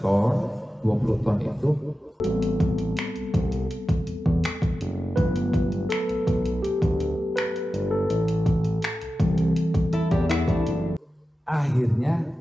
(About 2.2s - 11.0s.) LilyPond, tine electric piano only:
<<
  \new Staff \with { instrumentName = "Tine electric piano" } { \time 4/4 \key g \major \tempo 4 = 82 a'4~ a'16 r2 r8. | b'4 a'4 g'4 b'8. a'16~ | a'4~ a'16 r2 r8. | }
  \new Staff \with { instrumentName = "Tine electric piano" } { \time 4/4 \key g \major <g b c'>4. r2 r8 | <fis a b>8 r2. r8 | r4. <e g c'>8 r2 | }
>>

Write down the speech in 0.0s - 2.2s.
ton, 20 ton itu